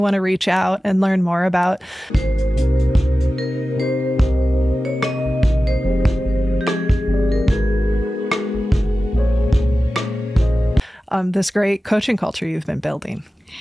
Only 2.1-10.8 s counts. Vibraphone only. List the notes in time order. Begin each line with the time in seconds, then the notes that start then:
2.15 C5
3.38 A#4
3.80 C5
4.85 C#5
5.03 D#5
5.67 C5
6.61 G4
6.67 G#4
7.32 A#4
7.50 G#4